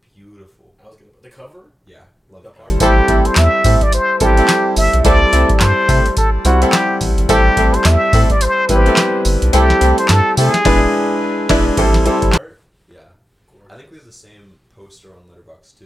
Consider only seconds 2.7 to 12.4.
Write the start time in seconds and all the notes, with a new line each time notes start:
Already playing: G3 C4 E4 A4
2.80 A1 G3 A3 C4 E4 G4 A4, kick, closed hi-hat, tambourine
3.08 A1 A3 C4 E4 G4 A4, kick, closed hi-hat
3.25 C5, closed hi-hat
3.36 E2 E5, snare, clap, closed hi-hat, tambourine
3.64 A2 A3 C4 E4 G4 A4, kick, open hi-hat, tambourine
3.81 D5, kick, closed hi-hat
3.92 C5, closed hi-hat, tambourine
4.20 A1 G3 C4 E4 G4 A4, kick, closed hi-hat, tambourine
4.37 A3 C4 E4 G4 A4, closed hi-hat
4.48 snare, clap, closed hi-hat, tambourine
4.76 G1 E5, open hi-hat, tambourine
4.93 B1, closed hi-hat
5.04 C2 G3 A3 C4 E4 G4 A4 D5, kick, closed hi-hat, tambourine
5.32 C2 A3 C4 E4 G4 A4, closed hi-hat
5.49 kick, closed hi-hat
5.60 G2 C5, snare, clap, closed hi-hat, tambourine
5.88 C3 A3 C4 E4 G4 A4, kick, open hi-hat, tambourine
6.06 closed hi-hat
6.17 A4, kick, closed hi-hat, tambourine
6.45 C2 G3 C4 E4 F#4 F#5, closed hi-hat, tambourine
6.61 A3 C4 E4 G4 A4, closed hi-hat
6.73 snare, clap, closed hi-hat, tambourine
7.01 A1, kick, open hi-hat, tambourine
7.18 G#1, closed hi-hat
7.29 A1 G3 A3 C4 E4 G4 A4, kick, closed hi-hat, tambourine
7.57 A1 A3 C4 E4 G4 A4, kick, closed hi-hat
7.74 C5, closed hi-hat
7.84 E2 E5, snare, clap, closed hi-hat, tambourine
8.13 A2 A3 C4 E4 G4 A4, kick, open hi-hat, tambourine
8.30 D5, kick, closed hi-hat
8.41 C5, closed hi-hat, tambourine
8.69 A1 G3 B3 E4 G4 B4, kick, closed hi-hat, tambourine
8.76 C4
8.86 A3 C4 E4 G4 A4, closed hi-hat
8.97 snare, clap, closed hi-hat, tambourine
9.25 G1, open hi-hat, tambourine
9.42 B1, closed hi-hat
9.53 C2 G3 A3 C4 E4 G4 A4, closed hi-hat, tambourine
9.70 snare
9.81 C2 A3 C4 E4 G4 A4, closed hi-hat
9.98 C5, closed hi-hat
10.08 G2 A4, snare, clap, closed hi-hat, tambourine
10.37 C3 A3 C4 E4 G4 G#4 A4, open hi-hat, tambourine
10.54 snare, closed hi-hat
10.65 E1 G#3 B3 D4 E4 G#4 B4, kick, snare, crash
11.49 E1 G#3 B3 D4 E4 G#4 B4, kick, snare, crash
11.77 A1 G3 C4 E4 G4 A4 C5, kick, closed hi-hat, crash
11.94 snare, closed hi-hat
12.05 G3 C4 E4 G4 A4 C5, closed hi-hat
12.22 G1, kick, closed hi-hat
12.33 snare, clap, closed hi-hat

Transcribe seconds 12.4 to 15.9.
art. Yeah. I think we have the same poster on Letterboxd too.